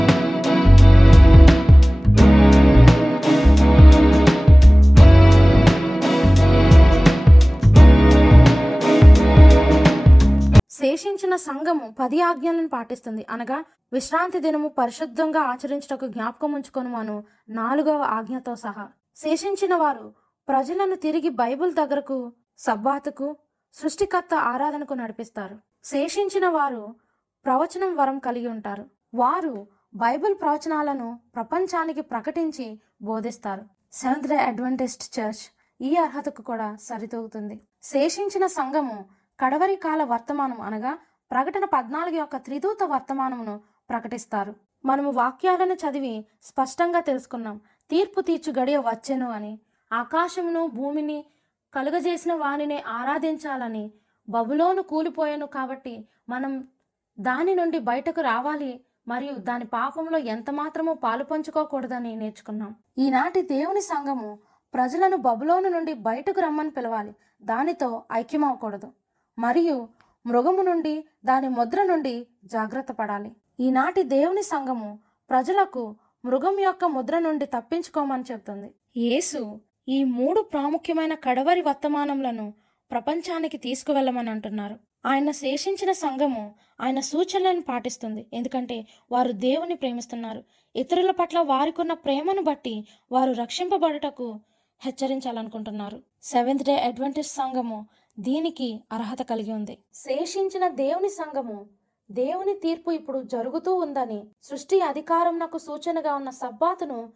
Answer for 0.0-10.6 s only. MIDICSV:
0, 0, Header, 1, 4, 480
1, 0, Start_track
1, 0, Key_signature, 4, "minor"
1, 0, Tempo, 697674
1, 1498, Time_signature, 4, 2, 24, 8
1, 7290, End_track
2, 0, Start_track
2, 0, Title_t, "String section"
2, 0, Program_c, 0, 48
2, 0, Note_on_c, 0, 49, 110
2, 0, Note_on_c, 0, 52, 93
2, 0, Note_on_c, 0, 54, 93
2, 0, Note_on_c, 0, 59, 90
2, 0, Note_on_c, 0, 64, 117
2, 249, Note_off_c, 0, 49, 0
2, 252, Note_off_c, 0, 52, 0
2, 254, Note_off_c, 0, 54, 0
2, 256, Note_off_c, 0, 59, 0
2, 259, Note_off_c, 0, 64, 0
2, 292, Note_on_c, 0, 49, 90
2, 298, Note_on_c, 0, 52, 85
2, 302, Note_on_c, 0, 54, 79
2, 306, Note_on_c, 0, 59, 81
2, 311, Note_on_c, 0, 64, 100
2, 520, Note_off_c, 0, 49, 0
2, 523, Note_off_c, 0, 52, 0
2, 525, Note_off_c, 0, 54, 0
2, 527, Note_off_c, 0, 59, 0
2, 529, Note_off_c, 0, 64, 0
2, 532, Note_on_c, 0, 49, 108
2, 537, Note_on_c, 0, 52, 90
2, 541, Note_on_c, 0, 54, 85
2, 546, Note_on_c, 0, 59, 92
2, 550, Note_on_c, 0, 64, 108
2, 1318, Note_off_c, 0, 49, 0
2, 1321, Note_off_c, 0, 52, 0
2, 1323, Note_off_c, 0, 54, 0
2, 1325, Note_off_c, 0, 59, 0
2, 1327, Note_off_c, 0, 64, 0
2, 1490, Note_on_c, 0, 49, 110
2, 1494, Note_on_c, 0, 52, 90
2, 1498, Note_on_c, 0, 56, 94
2, 1503, Note_on_c, 0, 59, 98
2, 1507, Note_on_c, 0, 63, 115
2, 2168, Note_off_c, 0, 49, 0
2, 2170, Note_off_c, 0, 52, 0
2, 2172, Note_off_c, 0, 56, 0
2, 2174, Note_off_c, 0, 59, 0
2, 2176, Note_off_c, 0, 63, 0
2, 2208, Note_on_c, 0, 49, 94
2, 2214, Note_on_c, 0, 52, 88
2, 2218, Note_on_c, 0, 56, 80
2, 2223, Note_on_c, 0, 59, 83
2, 2227, Note_on_c, 0, 63, 102
2, 2438, Note_off_c, 0, 49, 0
2, 2441, Note_off_c, 0, 52, 0
2, 2443, Note_off_c, 0, 56, 0
2, 2445, Note_off_c, 0, 59, 0
2, 2447, Note_off_c, 0, 63, 0
2, 2449, Note_on_c, 0, 49, 96
2, 2455, Note_on_c, 0, 52, 91
2, 2459, Note_on_c, 0, 56, 90
2, 2463, Note_on_c, 0, 59, 92
2, 2468, Note_on_c, 0, 63, 115
2, 3237, Note_off_c, 0, 49, 0
2, 3240, Note_off_c, 0, 52, 0
2, 3242, Note_off_c, 0, 56, 0
2, 3244, Note_off_c, 0, 59, 0
2, 3246, Note_off_c, 0, 63, 0
2, 3415, Note_on_c, 0, 49, 110
2, 3419, Note_on_c, 0, 52, 90
2, 3424, Note_on_c, 0, 54, 93
2, 3429, Note_on_c, 0, 59, 91
2, 3433, Note_on_c, 0, 64, 118
2, 4090, Note_off_c, 0, 49, 0
2, 4092, Note_off_c, 0, 52, 0
2, 4095, Note_off_c, 0, 54, 0
2, 4097, Note_off_c, 0, 59, 0
2, 4099, Note_off_c, 0, 64, 0
2, 4134, Note_on_c, 0, 49, 92
2, 4139, Note_on_c, 0, 52, 83
2, 4143, Note_on_c, 0, 54, 82
2, 4147, Note_on_c, 0, 59, 80
2, 4153, Note_on_c, 0, 64, 96
2, 4361, Note_off_c, 0, 49, 0
2, 4363, Note_off_c, 0, 52, 0
2, 4365, Note_off_c, 0, 54, 0
2, 4367, Note_off_c, 0, 59, 0
2, 4370, Note_off_c, 0, 64, 0
2, 4373, Note_on_c, 0, 49, 112
2, 4378, Note_on_c, 0, 52, 93
2, 4382, Note_on_c, 0, 54, 84
2, 4387, Note_on_c, 0, 59, 92
2, 4392, Note_on_c, 0, 64, 110
2, 5159, Note_off_c, 0, 49, 0
2, 5161, Note_off_c, 0, 52, 0
2, 5164, Note_off_c, 0, 54, 0
2, 5166, Note_off_c, 0, 59, 0
2, 5168, Note_off_c, 0, 64, 0
2, 5330, Note_on_c, 0, 49, 110
2, 5335, Note_on_c, 0, 52, 92
2, 5339, Note_on_c, 0, 56, 96
2, 5344, Note_on_c, 0, 59, 97
2, 5349, Note_on_c, 0, 63, 115
2, 6008, Note_off_c, 0, 49, 0
2, 6010, Note_off_c, 0, 52, 0
2, 6013, Note_off_c, 0, 56, 0
2, 6015, Note_off_c, 0, 59, 0
2, 6017, Note_off_c, 0, 63, 0
2, 6049, Note_on_c, 0, 49, 93
2, 6053, Note_on_c, 0, 52, 91
2, 6058, Note_on_c, 0, 56, 85
2, 6063, Note_on_c, 0, 59, 84
2, 6067, Note_on_c, 0, 63, 102
2, 6279, Note_off_c, 0, 49, 0
2, 6281, Note_off_c, 0, 52, 0
2, 6283, Note_off_c, 0, 56, 0
2, 6285, Note_off_c, 0, 59, 0
2, 6287, Note_off_c, 0, 63, 0
2, 6288, Note_on_c, 0, 49, 97
2, 6293, Note_on_c, 0, 52, 94
2, 6298, Note_on_c, 0, 56, 93
2, 6302, Note_on_c, 0, 59, 94
2, 6307, Note_on_c, 0, 63, 112
2, 7077, Note_off_c, 0, 49, 0
2, 7079, Note_off_c, 0, 52, 0
2, 7081, Note_off_c, 0, 56, 0
2, 7083, Note_off_c, 0, 59, 0
2, 7086, Note_off_c, 0, 63, 0
2, 7253, Note_on_c, 0, 49, 109
2, 7257, Note_on_c, 0, 52, 89
2, 7262, Note_on_c, 0, 54, 96
2, 7267, Note_on_c, 0, 59, 91
2, 7290, Note_off_c, 0, 49, 0
2, 7290, Note_off_c, 0, 52, 0
2, 7290, Note_off_c, 0, 54, 0
2, 7290, Note_off_c, 0, 59, 0
2, 7290, End_track
3, 0, Start_track
3, 0, Title_t, "Upright bass"
3, 0, Program_c, 1, 32
3, 447, Note_on_c, 1, 30, 89
3, 994, Note_off_c, 1, 30, 0
3, 1407, Note_on_c, 1, 32, 86
3, 1493, Note_off_c, 1, 32, 0
3, 1504, Note_on_c, 1, 37, 109
3, 1857, Note_off_c, 1, 37, 0
3, 1886, Note_on_c, 1, 35, 94
3, 1972, Note_off_c, 1, 35, 0
3, 2366, Note_on_c, 1, 37, 86
3, 2913, Note_off_c, 1, 37, 0
3, 3183, Note_on_c, 1, 37, 92
3, 3399, Note_off_c, 1, 37, 0
3, 3422, Note_on_c, 1, 30, 108
3, 3776, Note_off_c, 1, 30, 0
3, 3807, Note_on_c, 1, 32, 81
3, 3893, Note_off_c, 1, 32, 0
3, 4288, Note_on_c, 1, 30, 91
3, 4834, Note_off_c, 1, 30, 0
3, 5247, Note_on_c, 1, 32, 90
3, 5333, Note_off_c, 1, 32, 0
3, 5342, Note_on_c, 1, 37, 109
3, 5696, Note_off_c, 1, 37, 0
3, 5721, Note_on_c, 1, 35, 95
3, 5809, Note_off_c, 1, 35, 0
3, 6208, Note_on_c, 1, 37, 89
3, 6754, Note_off_c, 1, 37, 0
3, 7023, Note_on_c, 1, 37, 93
3, 7239, Note_off_c, 1, 37, 0
3, 7262, Note_on_c, 1, 30, 110
3, 7290, Note_off_c, 1, 30, 0
3, 7290, End_track
4, 0, Start_track
4, 0, Title_t, "Drums"
4, 59, Note_on_c, 9, 38, 105
4, 60, Note_on_c, 9, 42, 80
4, 64, Note_on_c, 9, 40, 87
4, 128, Note_off_c, 9, 38, 0
4, 129, Note_off_c, 9, 42, 0
4, 133, Note_off_c, 9, 40, 0
4, 302, Note_on_c, 9, 42, 75
4, 370, Note_off_c, 9, 42, 0
4, 537, Note_on_c, 9, 42, 92
4, 605, Note_off_c, 9, 42, 0
4, 777, Note_on_c, 9, 36, 101
4, 778, Note_on_c, 9, 42, 78
4, 846, Note_off_c, 9, 36, 0
4, 847, Note_off_c, 9, 42, 0
4, 923, Note_on_c, 9, 36, 98
4, 992, Note_off_c, 9, 36, 0
4, 1015, Note_on_c, 9, 42, 79
4, 1018, Note_on_c, 9, 38, 120
4, 1023, Note_on_c, 9, 40, 92
4, 1084, Note_off_c, 9, 42, 0
4, 1087, Note_off_c, 9, 38, 0
4, 1092, Note_off_c, 9, 40, 0
4, 1161, Note_on_c, 9, 36, 94
4, 1229, Note_off_c, 9, 36, 0
4, 1256, Note_on_c, 9, 42, 72
4, 1325, Note_off_c, 9, 42, 0
4, 1497, Note_on_c, 9, 42, 111
4, 1502, Note_on_c, 9, 82, 71
4, 1566, Note_off_c, 9, 42, 0
4, 1570, Note_off_c, 9, 82, 0
4, 1733, Note_on_c, 9, 82, 48
4, 1738, Note_on_c, 9, 42, 70
4, 1801, Note_off_c, 9, 82, 0
4, 1807, Note_off_c, 9, 42, 0
4, 1979, Note_on_c, 9, 38, 106
4, 1980, Note_on_c, 9, 42, 78
4, 1981, Note_on_c, 9, 82, 68
4, 1984, Note_on_c, 9, 40, 87
4, 2048, Note_off_c, 9, 38, 0
4, 2049, Note_off_c, 9, 42, 0
4, 2049, Note_off_c, 9, 82, 0
4, 2053, Note_off_c, 9, 40, 0
4, 2221, Note_on_c, 9, 82, 58
4, 2222, Note_on_c, 9, 46, 57
4, 2290, Note_off_c, 9, 46, 0
4, 2290, Note_off_c, 9, 82, 0
4, 2454, Note_on_c, 9, 82, 73
4, 2457, Note_on_c, 9, 42, 93
4, 2523, Note_off_c, 9, 82, 0
4, 2526, Note_off_c, 9, 42, 0
4, 2605, Note_on_c, 9, 36, 103
4, 2674, Note_off_c, 9, 36, 0
4, 2696, Note_on_c, 9, 82, 51
4, 2699, Note_on_c, 9, 42, 78
4, 2765, Note_off_c, 9, 82, 0
4, 2767, Note_off_c, 9, 42, 0
4, 2840, Note_on_c, 9, 82, 52
4, 2844, Note_on_c, 9, 38, 38
4, 2909, Note_off_c, 9, 82, 0
4, 2913, Note_off_c, 9, 38, 0
4, 2936, Note_on_c, 9, 42, 80
4, 2936, Note_on_c, 9, 82, 68
4, 2939, Note_on_c, 9, 38, 121
4, 2944, Note_on_c, 9, 40, 96
4, 3005, Note_off_c, 9, 42, 0
4, 3005, Note_off_c, 9, 82, 0
4, 3008, Note_off_c, 9, 38, 0
4, 3013, Note_off_c, 9, 40, 0
4, 3082, Note_on_c, 9, 36, 98
4, 3150, Note_off_c, 9, 36, 0
4, 3178, Note_on_c, 9, 42, 75
4, 3178, Note_on_c, 9, 82, 47
4, 3246, Note_off_c, 9, 42, 0
4, 3247, Note_off_c, 9, 82, 0
4, 3321, Note_on_c, 9, 82, 44
4, 3390, Note_off_c, 9, 82, 0
4, 3419, Note_on_c, 9, 42, 107
4, 3420, Note_on_c, 9, 36, 112
4, 3422, Note_on_c, 9, 82, 69
4, 3488, Note_off_c, 9, 36, 0
4, 3488, Note_off_c, 9, 42, 0
4, 3491, Note_off_c, 9, 82, 0
4, 3653, Note_on_c, 9, 82, 47
4, 3660, Note_on_c, 9, 42, 73
4, 3722, Note_off_c, 9, 82, 0
4, 3729, Note_off_c, 9, 42, 0
4, 3900, Note_on_c, 9, 38, 106
4, 3901, Note_on_c, 9, 42, 80
4, 3901, Note_on_c, 9, 82, 70
4, 3905, Note_on_c, 9, 40, 87
4, 3969, Note_off_c, 9, 38, 0
4, 3970, Note_off_c, 9, 42, 0
4, 3970, Note_off_c, 9, 82, 0
4, 3974, Note_off_c, 9, 40, 0
4, 4142, Note_on_c, 9, 46, 54
4, 4142, Note_on_c, 9, 82, 57
4, 4211, Note_off_c, 9, 46, 0
4, 4211, Note_off_c, 9, 82, 0
4, 4374, Note_on_c, 9, 82, 75
4, 4377, Note_on_c, 9, 42, 98
4, 4443, Note_off_c, 9, 82, 0
4, 4446, Note_off_c, 9, 42, 0
4, 4616, Note_on_c, 9, 82, 51
4, 4617, Note_on_c, 9, 36, 101
4, 4619, Note_on_c, 9, 42, 81
4, 4684, Note_off_c, 9, 82, 0
4, 4686, Note_off_c, 9, 36, 0
4, 4688, Note_off_c, 9, 42, 0
4, 4759, Note_on_c, 9, 82, 52
4, 4828, Note_off_c, 9, 82, 0
4, 4855, Note_on_c, 9, 42, 79
4, 4855, Note_on_c, 9, 82, 68
4, 4858, Note_on_c, 9, 38, 118
4, 4863, Note_on_c, 9, 40, 93
4, 4924, Note_off_c, 9, 42, 0
4, 4924, Note_off_c, 9, 82, 0
4, 4927, Note_off_c, 9, 38, 0
4, 4932, Note_off_c, 9, 40, 0
4, 5001, Note_on_c, 9, 36, 96
4, 5070, Note_off_c, 9, 36, 0
4, 5097, Note_on_c, 9, 82, 48
4, 5098, Note_on_c, 9, 42, 74
4, 5166, Note_off_c, 9, 82, 0
4, 5167, Note_off_c, 9, 42, 0
4, 5241, Note_on_c, 9, 82, 44
4, 5309, Note_off_c, 9, 82, 0
4, 5339, Note_on_c, 9, 42, 112
4, 5340, Note_on_c, 9, 36, 115
4, 5342, Note_on_c, 9, 82, 70
4, 5408, Note_off_c, 9, 42, 0
4, 5409, Note_off_c, 9, 36, 0
4, 5411, Note_off_c, 9, 82, 0
4, 5574, Note_on_c, 9, 82, 49
4, 5580, Note_on_c, 9, 42, 72
4, 5643, Note_off_c, 9, 82, 0
4, 5649, Note_off_c, 9, 42, 0
4, 5718, Note_on_c, 9, 36, 81
4, 5787, Note_off_c, 9, 36, 0
4, 5821, Note_on_c, 9, 38, 103
4, 5821, Note_on_c, 9, 82, 67
4, 5822, Note_on_c, 9, 42, 83
4, 5826, Note_on_c, 9, 40, 86
4, 5889, Note_off_c, 9, 38, 0
4, 5890, Note_off_c, 9, 42, 0
4, 5890, Note_off_c, 9, 82, 0
4, 5895, Note_off_c, 9, 40, 0
4, 6062, Note_on_c, 9, 82, 56
4, 6063, Note_on_c, 9, 46, 54
4, 6131, Note_off_c, 9, 82, 0
4, 6132, Note_off_c, 9, 46, 0
4, 6205, Note_on_c, 9, 36, 84
4, 6274, Note_off_c, 9, 36, 0
4, 6295, Note_on_c, 9, 82, 72
4, 6298, Note_on_c, 9, 42, 97
4, 6364, Note_off_c, 9, 82, 0
4, 6367, Note_off_c, 9, 42, 0
4, 6446, Note_on_c, 9, 36, 104
4, 6514, Note_off_c, 9, 36, 0
4, 6536, Note_on_c, 9, 82, 50
4, 6539, Note_on_c, 9, 42, 78
4, 6605, Note_off_c, 9, 82, 0
4, 6608, Note_off_c, 9, 42, 0
4, 6679, Note_on_c, 9, 82, 54
4, 6685, Note_on_c, 9, 38, 38
4, 6748, Note_off_c, 9, 82, 0
4, 6754, Note_off_c, 9, 38, 0
4, 6776, Note_on_c, 9, 82, 68
4, 6777, Note_on_c, 9, 42, 81
4, 6780, Note_on_c, 9, 38, 116
4, 6786, Note_on_c, 9, 40, 97
4, 6845, Note_off_c, 9, 82, 0
4, 6846, Note_off_c, 9, 42, 0
4, 6849, Note_off_c, 9, 38, 0
4, 6854, Note_off_c, 9, 40, 0
4, 6922, Note_on_c, 9, 36, 96
4, 6991, Note_off_c, 9, 36, 0
4, 7017, Note_on_c, 9, 82, 49
4, 7018, Note_on_c, 9, 42, 72
4, 7086, Note_off_c, 9, 82, 0
4, 7087, Note_off_c, 9, 42, 0
4, 7160, Note_on_c, 9, 82, 44
4, 7229, Note_off_c, 9, 82, 0
4, 7259, Note_on_c, 9, 42, 108
4, 7260, Note_on_c, 9, 36, 118
4, 7261, Note_on_c, 9, 82, 72
4, 7290, Note_off_c, 9, 36, 0
4, 7290, Note_off_c, 9, 42, 0
4, 7290, Note_off_c, 9, 82, 0
4, 7290, End_track
0, 0, End_of_file